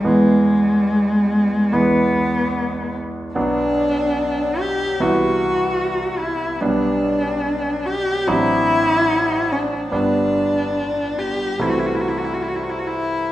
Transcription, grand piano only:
\new Staff \with { instrumentName = "Grand piano" } { \clef bass \time 4/4 \key e \major \tempo 4 = 73 <e, e gis b>2 <e, e gis b>2 | \key g \major <b,, fis b d'>2 <c, e b e'>2 | <b,, g b d'>2 <a,, fis c' d'>2 | <g,, g b d'>2 <c, e a c'>2 | }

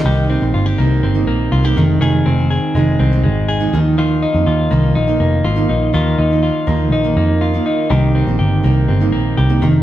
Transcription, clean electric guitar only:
\new Staff \with { instrumentName = "Clean electric guitar" } { \time 4/4 \key c \minor \tempo 4 = 122 <ees g'>8 c'8 f'16 g'16 bes8 c'8 bes8 f'16 g'16 ees8 | <ees aes'>8 c'8 aes'8 aes8 c'8 aes8 aes'8 ees8 | <ees f'>8 ees'8 f'8 bes8 ees'8 bes8 f'8 ees'8 | <ees f'>8 ees'8 f'8 bes8 ees'8 bes8 f'8 ees'8 |
<ees g'>8 c'8 g'8 bes8 c'8 bes8 g'8 ees8 | }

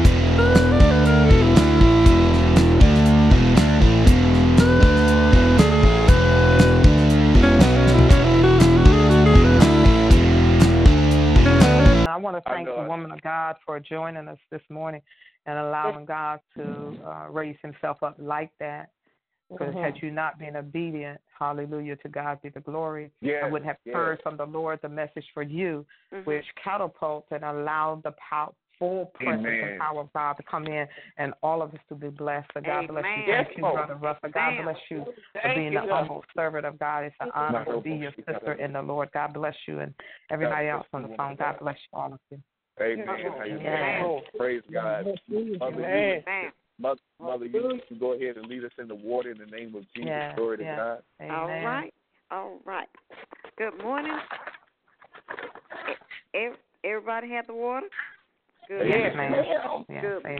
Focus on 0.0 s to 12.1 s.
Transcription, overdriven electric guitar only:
\new Staff \with { instrumentName = "Overdriven electric guitar" } { \clef bass \time 4/4 \key d \lydian \tempo 4 = 119 <e, b, e>4. <d a d'>4 <e, b, e>8 <d a d'>8 <a, e a>8 | <e, b, e>4. <d a d'>4 <e, b, e>8 <d a d'>8 <a, e a>8 | <e, b, e>4. <d a d'>4 <e, b, e>8 <d a d'>8 <a, e a>8 | <e, b, e>4. <d a d'>4 <e, b, e>8 <b, fis b>4 |
<e, b, e>4. <d a d'>4 <e, b, e>8 <d a d'>8 <a, e a>8 | <e, b, e>4. <d a d'>4 <e, b, e>8 <d a d'>8 <a, e a>8 | }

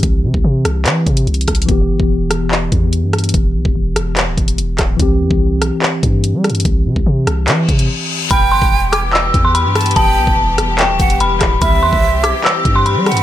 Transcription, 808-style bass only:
\new Staff \with { instrumentName = "808-style bass" } { \clef bass \time 4/4 \key e \minor \tempo 4 = 145 c,8 c16 c,16 c8 c,8 e8 c8 c,8 c,8 | e,,8 g,,16 e,,4.~ e,,16 e,8. g,8. | e,,8 b,,16 e,,16 e,,8 e,,8. d,,16 e,,8 e,,8 d,,8 | c,8 e,16 c,8. b,,16 r8. g,8. g16. g,16. |
c,8 c16 c,16 c8 c,8 e8 c8 r4 | e,,8 g,,16 e,,4.~ e,,16 e,8. g,8. | e,,8 b,,16 e,,16 e,,8 e,,8. d,,16 e,,8 e,,8 d,,8 | c,8 e,16 c,8. b,,16 r8. g,8. g16. g,16. | }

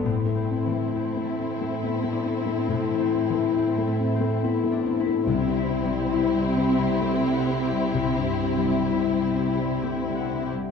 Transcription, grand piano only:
\new Staff \with { instrumentName = "Grand piano" } { \time 3/4 \key a \minor \tempo 4 = 68 a,16 a16 c'16 a16 e'16 a16 c'16 a16 b16 a16 c'16 a16 | a,16 e16 c'16 a16 e'16 a16 c'16 a16 b16 a16 c'16 a16 | c,16 g16 c'16 g16 e'16 g16 c'16 g16 a16 g16 c'16 g16 | c,16 g,16 c'16 g16 e'16 g16 c'16 g16 a16 g16 c'16 g16 | }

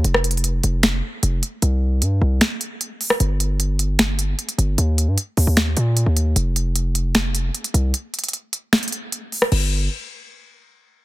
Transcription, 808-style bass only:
\new Staff \with { instrumentName = "808-style bass" } { \clef bass \time 4/4 \key f \mixolydian \tempo 4 = 152 f,,4. f,,4 r8 f,,8 r8 | c,4 g,8 c,8 r2 | g,,2. r8 g,,8 | ees,8. g,16 r8 ees,16 ees,8. bes,8. ees,8. |
f,,2. r8 c,8 | r1 | g,,4 r2. | }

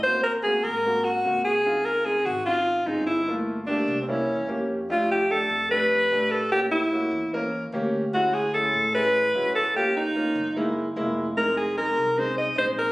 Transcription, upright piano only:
\new Staff \with { instrumentName = "Upright piano" } { \time 4/4 \key f \phrygian \tempo 4 = 148 <bes c' ges'>8 r8 <bes c' ges'>8 r8 <bes c' ges'>8 r8 <bes c' ges'>8 r8 | <c' ees' f'>8 r8 <c' ees' aes'>8 r8 <c' ees' f'>8 r8 <c' ees' aes'>8 r8 | <a bes f'>8 r8 <a bes g'>8 r8 <bes des' e'>8 r8 <bes des' g'>8 r8 | <a d' g'>8 r8 <a d' a'>8 r8 <a d' g'>8 r8 <a d' g'>8 r8 |
<bes cis' g'>8 r8 <bes cis' ges'>8 r8 <bes cis' bes'>8 r8 <bes cis' g'>8 r8 | <gis cis' e' fis'>8 r8 <gis cis' e' gis'>8 r8 <gis cis' e' gis'>8 r8 <gis cis' e' fis'>8 r8 | <bes des' f'>8 r8 <bes des' f'>8 r8 <aes bes fes'>8 r8 <aes bes fes'>8 r8 | <aes c' ees'>8 r8 <aes c' ees'>8 r8 <aes c' ees'>8 r8 <aes c' ees'>8 r8 | }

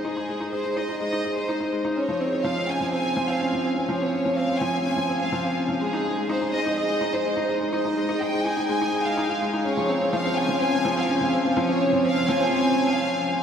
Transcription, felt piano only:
\new Staff \with { instrumentName = "Felt piano" } { \time 4/4 \key des \lydian \tempo 4 = 125 ees'16 ees'16 aes16 ees'16 aes'16 aes16 ees'16 ees'16 aes16 ees'16 aes'16 aes16 ees'16 ees'16 aes16 ees'16 | des'16 f16 c'16 c'16 f16 c'16 des'16 f16 c'16 c'16 f16 c'16 des'16 f16 c'16 c'16 | f16 c'16 des'16 f16 c'16 c'16 f16 c'16 des'16 f16 c'16 c'16 f16 c'16 des'16 f16 | aes16 ees'16 aes'16 aes16 ees'16 ees'16 aes16 ees'16 aes'16 aes16 ees'16 ees'16 aes16 ees'16 aes'16 aes16 |
ees'16 ees'16 aes16 ees'16 aes'16 aes16 ees'16 ees'16 aes16 ees'16 aes'16 aes16 ees'16 ees'16 aes16 ees'16 | des'16 f16 c'16 c'16 f16 c'16 des'16 f16 c'16 c'16 f16 c'16 des'16 f16 c'16 c'16 | f16 c'16 des'16 f16 c'16 c'16 f16 c'16 r2 | }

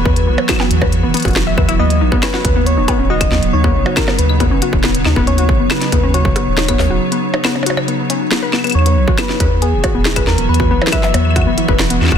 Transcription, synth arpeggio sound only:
\new Staff \with { instrumentName = "Synth arpeggio sound" } { \time 4/4 \key b \major \tempo 4 = 138 b'16 r16 b16 r16 fis'16 b16 r16 b'16 r16 b16 b16 fis'16 r16 e''16 b'16 e'16 | b16 r16 dis'16 b16 cis'16 fis'16 r16 b16 r16 dis'16 b16 cis'16 fis'16 r16 b16 r16 | dis'16 b16 cis'16 fis'16 r16 b16 r16 dis'16 b16 cis'16 fis'16 r16 b16 r16 dis'16 b16 | cis'16 fis'16 r16 b16 r16 dis'16 b16 cis'16 fis'16 r16 b16 r16 dis'16 b16 cis'16 fis'16 |
r16 b16 r16 dis'16 b16 cis'16 fis'16 r16 b16 r16 cis'16 r16 b16 b'16 b16 b16 | r16 b16 r16 fis'16 b16 e'16 b'16 r16 b16 r16 fis'16 b16 e'16 b'16 r16 b16 | r16 fis'16 b16 e'16 b'16 r16 b16 r16 fis'16 b16 e'16 b'16 r16 b16 r16 fis'16 | }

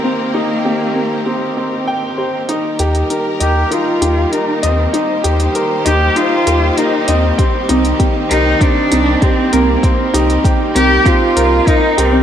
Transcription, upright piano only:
\new Staff \with { instrumentName = "Upright piano" } { \time 4/4 \key ees \major \tempo 4 = 98 c'8 ees'8 g'8 bes'8 c'8 c'8 g''8 c''8 | ees'8 g'8 bes'8 ees''8 ees'8 g'8 bes'8 ees''8 | ees'8 g'8 bes'8 ees''8 ees'8 g'8 bes'8 ees''8 | c'8 ees'8 g'8 bes'8 c'8 ees'8 g'8 bes'8 |
c'8 ees'8 g'8 bes'8 c'8 bes'8 bes'8 g'8 | }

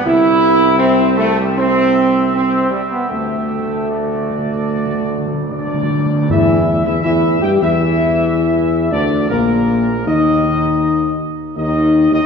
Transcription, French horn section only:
\new Staff \with { instrumentName = "French horn section" } { \time 4/4 \key d \mixolydian \tempo 4 = 79 e'4 c'8 a16 g16 c'4 c'8 g16 b16 | a2. d'4 | e'8. e'16 e'8 g'16 e'4.~ e'16 d'8 | bes4 ees'4. r8 ees'8. ees'16 | }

